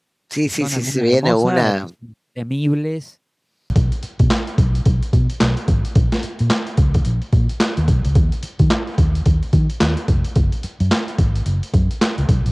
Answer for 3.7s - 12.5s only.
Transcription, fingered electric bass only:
X:1
M:4/4
L:1/16
Q:"Swing 16ths" 1/4=109
K:Gb
V:1 name="Fingered electric bass" clef=bass
C,, z2 C, z2 C,,2 C,, z C, z C,, z A,,, z | B,,, z2 B,, z2 D,,2 B,,, z B,, z2 E,, C,, D,, | E,, z2 E, z2 E,,2 E,, z E, z E,, z F,,, z | G,,, z2 G,, z2 A,,,2 G,,, z G,, z2 D,, C,, B,,, |]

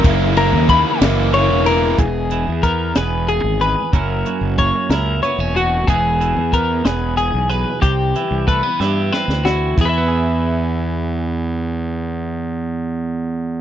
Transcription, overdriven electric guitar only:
X:1
M:6/8
L:1/8
Q:3/8=62
K:Elyd
V:1 name="Overdriven electric guitar"
[F,,C,E,A,E] [E,A,E] [C,E,A,E] [E,A,E] [C,E,A,E] [E,A,E] | z6 | z6 | z6 |
z6 | z6 | z6 |]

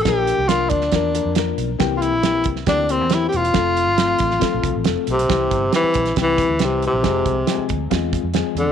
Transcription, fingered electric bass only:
X:1
M:4/4
L:1/16
Q:1/4=138
K:Cmix
V:1 name="Fingered electric bass" clef=bass
B,,,3 C,,3 D,,2 E,,3 F,,3 =B,,,2 | C,,3 B,,,3 C,,2 D,,3 E,,3 E,,,2 | F,,,3 G,,,3 A,,,2 z B,,, C,, A,,, F,,, z =B,,,2 | C,,2 G,,,2 z2 B,,,2 C,,3 D,, C,,3 B,,, |
F,,,2 C,,2 z2 D,,2 E,,3 F,,2 z E,, _D,, |]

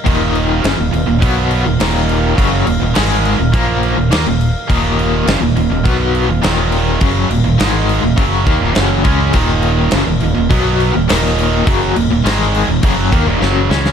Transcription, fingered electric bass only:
X:1
M:4/4
L:1/16
Q:1/4=103
K:Ebm
V:1 name="Fingered electric bass" clef=bass
E,,,4 G,,, E,,, E,,, E,,, C,,3 E,,, E,,,4 | G,,,2 E,,, E,,, A,,,3 E,,, B,,,3 E,,, E,, E,,,2 z | E,,,4 G,,, E,,, E,,, E,,, C,,3 E,,, E,,,4 | G,,,2 E,,, E,,, A,,,3 E,,, G,,,2 E,, E,,, G,,,2 D,,2 |
E,,,4 G,,, E,,, E,,, E,,, C,,3 E,,, E,,,4 | G,,,2 E,,, E,,, A,,,3 E,,, G,,,2 E,, E,,, G,,,2 D,,2 |]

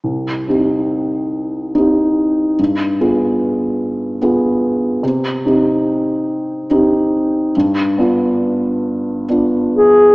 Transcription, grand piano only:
X:1
M:6/8
L:1/8
Q:3/8=48
K:Cm
V:1 name="Grand piano"
C,, [CEG]3 [CEG]2 | G,, [=B,FA]3 [B,FA]2 | C, [CEG]3 [CEG]2 | G,, [=B,DF]3 [B,DF]2 |]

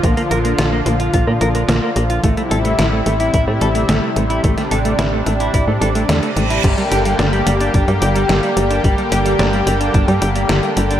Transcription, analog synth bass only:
X:1
M:4/4
L:1/16
Q:1/4=109
K:Gdor
V:1 name="Analog synth bass" clef=bass
B,,, z B,,,2 B,,,2 B,,,2 B,,, B,, B,,,2 B,,, z B,,,2 | A,,, z A,,,2 A,,,2 A,,,2 A,,, A,, A,,,2 A,,, z A,,,2 | A,,, z A,,,2 A,,,2 A,,,2 A,,, A,, A,,,2 E,, z A,,,2 | G,,, z G,,,2 G,,,2 G,,,2 G,,, G,, G,,,2 G,,, z G,,,2 |
G,,, z G,,,2 G,,,2 G,,,2 G,,, G,, G,,,2 G,,, z G,,,2 |]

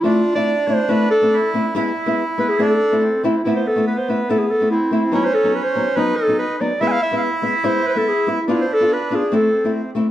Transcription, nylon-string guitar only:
X:1
M:2/4
L:1/16
Q:1/4=142
K:Am
V:1 name="Nylon-string guitar"
[A,CE]2 z [A,CE] z2 [A,CE] z | [A,CE]2 z [A,CE] z2 [A,CE] z | [^G,B,E]2 z [G,B,E] z2 [G,B,E] z | [A,CE]2 z [A,CE] z2 [A,CE] z |
[A,CE]2 z [A,CE] z2 [A,CE] z | [A,CE]2 z [A,CE] z2 [A,CE] z | [^F,B,^D]2 z [F,B,D] z2 [F,B,D] z | [^F,B,^D]2 z [F,B,D] z2 [F,B,D] z |
[^G,B,E]2 z [G,B,E] z2 [G,B,E] z | [^G,B,E]2 z [G,B,E] z2 [G,B,E] z | [B,DF]2 z [B,DF] z2 [B,DF] z | [A,CE]2 z [A,CE] z2 [A,CE] z |]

